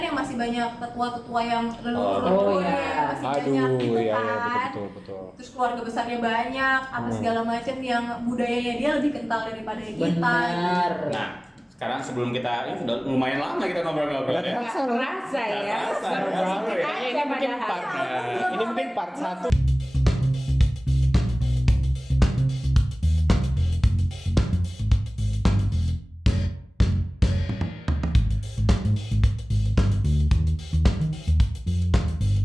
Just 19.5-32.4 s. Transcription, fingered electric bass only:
19.52 C2
19.94 C2
20.21 C3
20.48 C2
20.87 C2
21.14 A#1
21.40 B1
21.68 C2
22.10 C2
22.37 C3
22.63 C2
23.03 D#2
23.30 C2
23.56 E1
23.84 F1
24.26 F1
24.53 F2
24.79 G#1
25.18 G#1
25.45 G1
25.72 E1
26.26 F1
26.80 F1
27.22 F1
28.15 G#1
28.57 G#1
28.85 G#2
29.11 G#1
29.50 G#1
29.77 G1
30.04 D2
30.31 D#2
30.73 D#2
30.86 muted fingered electric bass stroke
31.00 D#3
31.27 D#2
31.66 F2
31.94 D#2
32.20 G1

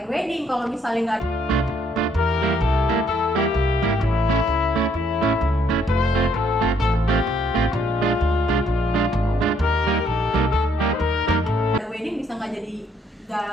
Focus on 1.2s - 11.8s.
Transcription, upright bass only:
1.21 D2
1.50 C2
1.67 D2
1.96 D#2
2.14 E2
2.61 C2
2.89 D2
3.07 E2
3.54 C2
3.83 G#1
4.01 A1
4.47 C#2
4.76 D2
4.94 E2
5.23 A1
5.41 C#2
5.70 E1
5.87 F1
6.34 A1
6.62 G1
6.80 A1
7.27 C2
7.55 A1
7.73 A#1
8.21 D2
8.48 C2
8.66 A#1
9.13 G#1
9.42 D2
9.59 D#2
10.06 A#1
10.34 C2
10.53 D2
11.00 D#2
11.28 F2
11.46 A1

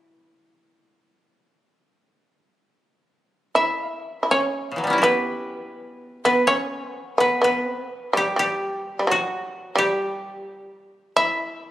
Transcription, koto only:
Already playing: E4 F#4
3.56 E5
4.31 C#5
4.72 C#3
4.76 E3 F#3
4.84 G3 B3
4.90 C#4 E4
4.98 F#4 G4
5.03 B4
6.25 B4
6.47 C#5
6.90 B4
7.20 B4
7.44 B4
8.17 G4
8.39 G4
9.11 F#4
9.78 G4
11.17 E5

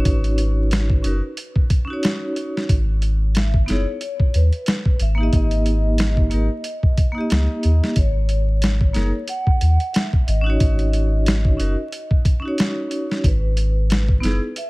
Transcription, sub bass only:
0.06 G#1
1.04 F#1
2.69 G#1
3.69 F#1
4.35 D#2
5.00 G#1
5.33 G#1
6.32 G#1
7.31 C#2
7.64 D#2
7.97 G#1
8.95 F#1
9.61 D#2
10.28 G#1
10.61 G#1
11.59 F#1
13.24 G#1
14.22 F#1

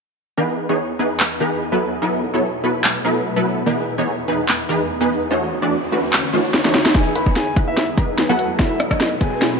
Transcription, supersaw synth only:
0.37 E3 B3 D#4 G#4 B4
0.69 E3 B3 D#4 G#4 C#5
0.99 E3 B3 D#4 G#4 B4
1.40 E3 B3 D#4 G#4 B4
1.72 F#3 B3 E4 A4 B4
2.02 F#3 B3 E4 A4 B4
2.34 F#3 B3 E4 A4 C#5
2.64 F#3 B3 E4 A4 B4
3.05 F#3 B3 E4 A4 B4
3.36 F#3 B3 E4 A4 B4
3.66 E3 B3 D#4 G#4 B4
3.98 E3 B3 D#4 G#4 C#5
4.28 E3 B3 D#4 G#4 B4
4.69 E3 B3 D#4 G#4 B4
5.01 E3 B3 D#4 G#4 B4
5.31 E3 A3 D4 F#4 C#5
5.62 E3 A3 D4 F#4 D5
5.92 E3 A3 D4 F#4 B4
6.33 E3 A3 D4 F#4 C#5
6.65 E3 A3 D4 F#4 C#5
6.95 E3 B3 D#4 G#4 B4
7.27 E3 B3 D#4 G#4 C#5
7.57 E3 B3 D#4 G#4 B4
7.98 E3 B3 D#4 G#4 B4
8.29 F#3 B3 E4 A4 B4
8.59 F#3 B3 E4 A4 B4
8.91 F#3 B3 E4 A4 C#5
9.21 F#3 B3 E4 A4 B4

